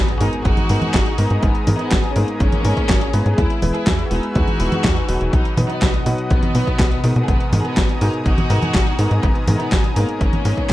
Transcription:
Already playing: G#1 G#4 G#5 A#5 D#6, impact
0.08 closed hi-hat
0.21 G#2 G#3 B3 D#4 F#4 A#4, open hi-hat
0.33 closed hi-hat
0.45 G#1 D#4 F#4, kick, closed hi-hat
0.57 closed hi-hat, high conga
0.69 G#2 G#3 B3 D#4 A#4, open hi-hat
0.82 closed hi-hat, high conga
0.94 G#1, kick, snare, clap, closed hi-hat
1.06 closed hi-hat
1.18 G#2 G#3 B3 D#4 A#4, open hi-hat
1.30 G#2, closed hi-hat
1.43 G#1 B3 D#4, kick, closed hi-hat
1.55 closed hi-hat
1.67 G#2 G#3 B3 D#4 A#4, open hi-hat, high conga
1.79 B3 D#4, closed hi-hat
1.91 G#1, kick, snare, clap, closed hi-hat
2.04 closed hi-hat
2.16 G#2 G#3 A#3 B3 C#4 D#4 A#4, open hi-hat
2.28 closed hi-hat
2.40 G#1 A#3 C#4, kick, closed hi-hat
2.52 closed hi-hat, high conga
2.65 G#2 G#3 B3 D#4 A#4, open hi-hat
2.77 kick, closed hi-hat
2.89 G#1, kick, snare, clap, closed hi-hat
3.01 closed hi-hat
3.13 G#2 G#3 B3 E4 B4, open hi-hat
3.26 G#2, closed hi-hat
3.38 E2 E4 G#4 B4 E6, kick, closed hi-hat
3.50 closed hi-hat
3.62 E1 G#3 B3 E4 B4, open hi-hat, high conga
3.75 E4 G#4, closed hi-hat
3.87 E2, kick, snare, clap, closed hi-hat
3.99 closed hi-hat
4.11 E1 G#3 B3 D#4 E4 F#4 B4, open hi-hat
4.23 closed hi-hat
4.35 E2 D#4 F#4, kick, closed hi-hat
4.47 closed hi-hat, high conga
4.60 E1 G#3 B3 E4 B4, open hi-hat
4.72 closed hi-hat, high conga
4.84 E2, kick, snare, clap, closed hi-hat
4.96 closed hi-hat
5.09 E1 B2 F#3 B3 D#4 B4, open hi-hat
5.21 E1, closed hi-hat
5.33 B1 B2 D#4 F#4 D#5 F#5 D#6, kick, closed hi-hat
5.45 closed hi-hat
5.57 B2 F#3 B3 D#4 B4, open hi-hat, high conga
5.70 B3 D#4, closed hi-hat
5.82 B1, kick, snare, clap, closed hi-hat
5.94 closed hi-hat
6.06 B2 F#3 B3 D#4 B4, open hi-hat
6.18 closed hi-hat
6.30 B1 B3, kick, closed hi-hat
6.43 closed hi-hat, high conga
6.55 B2 F#3 B3 D#4 B4, open hi-hat
6.67 kick, closed hi-hat
6.79 B1, kick, snare, clap, closed hi-hat
6.92 closed hi-hat
7.04 G#2 B2 G#3 B3 D#4 A#4, open hi-hat
7.16 B2, closed hi-hat
7.28 G#1 B3 G#4 G#5 A#5, kick, closed hi-hat
7.40 closed hi-hat
7.53 G#2 G#3 B3 D#4 A#4, open hi-hat, high conga
7.65 B3 G#4, closed hi-hat
7.77 G#1, kick, snare, clap, closed hi-hat
7.89 closed hi-hat
8.01 G#2 G#3 B3 D#4 F#4 A#4, open hi-hat
8.14 closed hi-hat
8.26 G#1 D#4 F#4, kick, closed hi-hat
8.38 closed hi-hat, high conga
8.50 G#2 G#3 B3 D#4 A#4, open hi-hat
8.62 closed hi-hat, high conga
8.74 G#1, kick, snare, clap, closed hi-hat
8.87 closed hi-hat
8.99 G#2 G#3 B3 D#4 A#4, open hi-hat
9.11 G#2, closed hi-hat
9.23 G#1 B3 D#4, kick, closed hi-hat
9.35 closed hi-hat
9.47 G#2 G#3 B3 D#4 A#4, open hi-hat, high conga
9.60 B3 D#4, closed hi-hat
9.72 G#1, kick, snare, clap, closed hi-hat
9.84 closed hi-hat
9.96 G#2 G#3 A#3 B3 C#4 D#4 A#4, open hi-hat
10.09 closed hi-hat
10.21 G#1 A#3 C#4, kick, closed hi-hat
10.33 closed hi-hat, high conga
10.45 G#2 G#3 B3 D#4 A#4, open hi-hat
10.57 kick, closed hi-hat

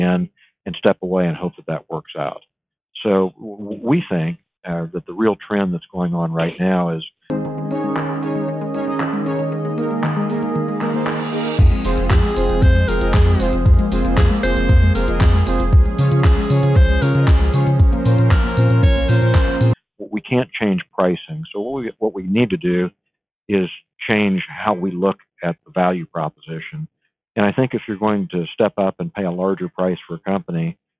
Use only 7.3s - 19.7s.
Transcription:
Already playing: C2 D#3 C4 G#4 D#5
7.32 G#3, closed hi-hat
7.45 D#3 C#4 D#5, closed hi-hat
7.58 G#3, closed hi-hat
7.71 C#4 D#4 G#4 C#5, open hi-hat
7.84 G#3, closed hi-hat
7.97 D#3, clap, closed hi-hat
8.10 G#3, closed hi-hat
8.22 C#4 D#4 G#4 C#5, open hi-hat
8.35 G#3, closed hi-hat
8.48 D#3, closed hi-hat
8.61 G#3, closed hi-hat
8.74 C#4 D#4 G#4 C#5, open hi-hat
8.87 G#3 C#4 D#4 G#4 D#5, closed hi-hat
9.00 D#3, clap, closed hi-hat
9.13 G#3, closed hi-hat
9.26 C#4 D#4 G#4 C#5, open hi-hat
9.39 G#3, closed hi-hat
9.52 D#3 A#3 G#4, closed hi-hat
9.65 G#3, closed hi-hat
9.78 A#3 D#4 G#4 A#4, open hi-hat
9.91 G#3, closed hi-hat
10.04 D#3, clap, closed hi-hat
10.16 G#3, closed hi-hat
10.29 A#3 D#4 G#4 A#4, open hi-hat
10.42 G#3, closed hi-hat
10.55 D#3, closed hi-hat, reverse cymbal
10.68 G#3, closed hi-hat
10.81 G#3 A#3 D#4 G#4 A#4, clap, open hi-hat
10.94 A#3 D#4 G#4 C5, closed hi-hat
11.07 D#3, clap, closed hi-hat
11.20 D#3, closed hi-hat
11.33 A#3 D#4 G#4 A#4, open hi-hat
11.46 D#4, open hi-hat
11.59 F2 F3 G#3 C4 G#4, kick, closed hi-hat, crash
11.72 G#3, closed hi-hat
11.84 F1 C4 F4 G#4 C5, open hi-hat
11.98 F1 F4, closed hi-hat
12.11 F2 F3 G#4, kick, clap, closed hi-hat
12.23 G#3, closed hi-hat
12.36 F1 C4 F4 G#4 C5, open hi-hat
12.49 F1 F4, closed hi-hat
12.62 F2 F3 C5, kick, closed hi-hat
12.75 G#3, closed hi-hat
12.88 F1 C4 F4 G#4 A#4 C5, open hi-hat
13.01 F1 C4 F4 G#4 D#5, closed hi-hat
13.14 F2 F3 G#4, kick, clap, closed hi-hat
13.27 G#3, closed hi-hat
13.40 F1 C4 F4 G#4 C5, open hi-hat
13.53 F1 F4, closed hi-hat
13.66 F2 F3 A#3, kick, closed hi-hat
13.79 G#3, closed hi-hat
13.92 F1 C4 F4 G#4 C5, open hi-hat
14.04 F1 F4, closed hi-hat
14.17 F2 F3 G#4, kick, clap, closed hi-hat
14.30 G#3, closed hi-hat
14.43 F1 C4 F4 G#4 C5, open hi-hat
14.56 F1 F4, closed hi-hat
14.69 F2 F3, kick, closed hi-hat
14.82 G#3, closed hi-hat
14.95 F1 C4 F4 G#4 A#4 C5, open hi-hat
15.08 F1 C4 F4 G#4 D#5, closed hi-hat
15.21 F2 F3 G#4, kick, clap, closed hi-hat
15.34 G#3, closed hi-hat
15.47 F1 C4 F4 G#4 C5, open hi-hat
15.60 F1 F4, closed hi-hat
15.73 C#2 F3 C#4, kick, closed hi-hat
15.85 G#3, closed hi-hat
15.98 C#3 C#4 F4 G#4 C#5, open hi-hat
16.11 C#3 F4, closed hi-hat
16.24 C#2 F3 G#4, kick, clap, closed hi-hat
16.37 G#3, closed hi-hat
16.50 C#3 C#4 F4 G#4 C#5, open hi-hat
16.63 C#3 F4, closed hi-hat
16.76 C#2 F3 C5, kick, closed hi-hat
16.89 G#3, closed hi-hat
17.02 C#3 C#4 F4 G#4 A#4 C#5, open hi-hat
17.15 C#3 C#4 F4 G#4 D#5, closed hi-hat
17.28 C#2 F3 G#4, kick, clap, closed hi-hat
17.41 G#3, closed hi-hat
17.54 C#3 C#4 F4 G#4 C#5, open hi-hat
17.67 C#3 F4, closed hi-hat
17.79 A#1 F3 A#4 C5, kick, closed hi-hat
17.92 A#3, closed hi-hat
18.05 A#2 C4 C#4 F4 A#4 C5, open hi-hat
18.18 A#2 C#4, closed hi-hat
18.31 A#1 F3 A#4, kick, clap, closed hi-hat
18.44 A#3, closed hi-hat
18.57 A#2 C4 C#4 F4 A#4 C5, open hi-hat
18.70 A#2 C#4, closed hi-hat
18.83 A#1 F3 C#5, kick, closed hi-hat
18.96 A#3, closed hi-hat
19.09 A#2 C4 C#4 F4 A#4 C5, open hi-hat
19.22 A#2 C#4 F4 A#4 C5, closed hi-hat
19.35 A#1 F3, kick, clap, closed hi-hat
19.48 A#3, closed hi-hat
19.60 A#2 C4 F4 G#4 C5, open hi-hat

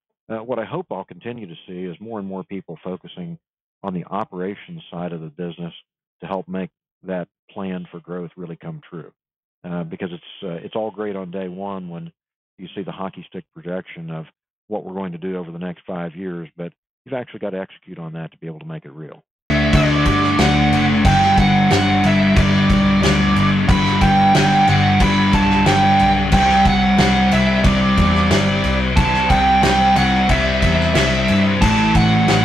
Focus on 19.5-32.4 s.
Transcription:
Already playing: D2 D3 A3 D4 E5
19.72 D2 D3 A3 D4 D5, kick, crash
20.05 G2, kick, crash
20.23 snare
20.37 D2 D3 A3 D4 F#5, snare, crash
20.72 F#1, crash
21.04 G1 G2 D3 G3 G5, kick, crash
21.21 snare
21.37 G1 F#5, kick, crash
21.70 G1 G2 D3 G3 F#5, snare, crash
22.02 G1 D3 G3 E5, crash
22.35 G1 G2 D3 G3, kick, crash
22.40 D5
22.70 B1, kick, crash
23.02 D2 G2 D3 G3 D5, snare, crash
23.36 G1, crash
23.67 G1 G2 D3 G3 B5, kick, crash
23.85 snare
24.01 G1 G5, kick, crash
24.34 G1 G2 D3 G3 G5, snare, crash
24.67 G1 D3 G3 F#5, crash
25.00 G1 G2 D3 G3 B5, kick, crash
25.33 B1 A5, kick, crash
25.50 snare
25.66 G1 G2 D3 G3 G5, snare, crash
25.99 B1, crash
26.32 C2 C3 G3 C4 G5, kick, crash
26.49 snare
26.65 C2 F#5, kick, crash
26.98 C2 C3 G3 C4 F#5, snare, crash
27.31 C2 G3 C4 E5, crash
27.63 C2 C3 G3 C4 D5, kick, crash
27.97 E2, kick, crash
28.15 snare
28.31 G1 C3 G3 C4 D5, snare, crash
28.64 C2, crash
28.97 C2 C3 G3 C4 A5, kick, crash
29.13 snare
29.30 C2 G5, kick, crash
29.62 C2 C3 G3 C4 G5, snare, crash
29.95 C2 G3 C4 F#5, crash
30.28 C2 C3 G3 C4 E5, kick, crash
30.61 E2 E5, kick, crash
30.80 snare
30.94 C2 C3 G3 C4 E5, snare, crash
31.28 G2, crash
31.61 A1 A2 E3 A3 A5, kick, crash
31.95 A1 F#5, kick, crash
32.27 A1 A2 E3 A3 F#5, snare, crash

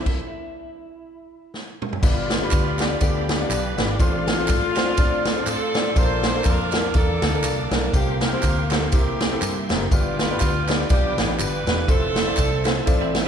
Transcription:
Already playing: E4
0.06 kick, crash
1.54 snare
1.82 mid tom
1.93 floor tom
2.02 G1 G2 B3 D4 F4 G4 B4 D5 F5 B5, kick, crash, tambourine
2.30 snare, ride, tambourine
2.41 B3 D4 F4 G4 B4
2.51 D2, kick, clap, ride, tambourine
2.79 B3 D4 F4 G4 D5, snare, clap, ride, tambourine
3.00 D2 B3 D4 F4 G4 A4, kick, ride, tambourine
3.29 G4, snare, ride, tambourine
3.39 B3 D4 F4 G4 D5
3.50 B1 B4, clap, ride, tambourine
3.77 G#1 B3 D4 F4 G4 B4, snare, ride, tambourine
3.99 A1 A2 C4 D4 F4 A4 C5 C6, kick, ride, tambourine
4.27 snare, ride, tambourine
4.37 C4 D4 F4 A4 C5
4.48 A2, kick, clap, ride, tambourine
4.76 C4 D4 F4 A4 C5, snare, clap, ride, tambourine
4.97 A2 C4 D4 F4 A4 D5, kick, ride, tambourine
5.25 snare, ride, tambourine
5.36 C4 D4 F4 A4 D5
5.47 A2 C4 F4 A4, clap, ride, tambourine
5.74 C4 D4 F4 A4 D5, snare, ride, tambourine
5.96 A#1 A#2 A#3 D4 F4 A4 A#4 C5 F5 A5 D6, kick, ride, tambourine
6.23 snare, ride, tambourine
6.34 A#3 D4 F4 A4 A#4
6.44 F2 D4 F4 A#4, kick, clap, ride, tambourine
6.72 A#3 D4 F4 A4 A#4, snare, clap, ride, tambourine
6.94 E2 A#3 D4 F4 A4 A#4, kick, ride, tambourine
7.22 D2, snare, ride, tambourine
7.32 A#3 D4 F4 A4 A#4
7.43 C2, clap, ride, tambourine
7.71 B1 A#3 D4 F4 A4 A#4, snare, ride, tambourine
7.93 C2 C3 A#3 C4 F4 G4 A#4 G5 C6, kick, ride, tambourine
8.21 F4 G4 A#4, snare, ride, tambourine
8.32 A#3 C4 F4 G4 C5
8.42 D2, kick, clap, ride, tambourine
8.70 A#3 C4 F4 G4 A4 A#4, snare, clap, ride, tambourine
8.91 C2 C3 A#3 C4 E4 G4 A#4 E5, kick, ride, tambourine
9.21 snare, ride, tambourine
9.31 A#3 C4 E4 G4 A4
9.42 G2, clap, ride, tambourine
9.69 F#1 A#3 C4 E4 G4 A#4, snare, ride, tambourine
9.91 G1 G2 B3 D4 F4 G4 B4 F5 D6, kick, ride, tambourine
10.19 snare, ride, tambourine
10.30 B3 D4 F4 G4 B4
10.40 D2, kick, clap, ride, tambourine
10.68 B3 D4 F4 G4 D5, snare, clap, ride, tambourine
10.89 B1 B3 D4 F4 G4 D5, kick, ride, tambourine
11.17 A1 G4, snare, ride, tambourine
11.28 B3 D4 F4 G4 D5
11.39 G1 D4 F4 B4, clap, ride, tambourine
11.66 E1 B3 D4 F4 G4 B4, snare, ride, tambourine
11.88 F1 C4 E4 F4 A4 C5 E5 A5 E6, kick, ride, tambourine
12.16 snare, ride, tambourine
12.26 C4 E4 F4 A4 D5
12.37 C2, kick, clap, ride, tambourine
12.65 C4 E4 F4 A4 C5, snare, clap, ride, tambourine
12.85 A1 C4 E4 F4 A4 D5, kick, ride, tambourine
13.01 C4 E4
13.15 snare, ride, tambourine

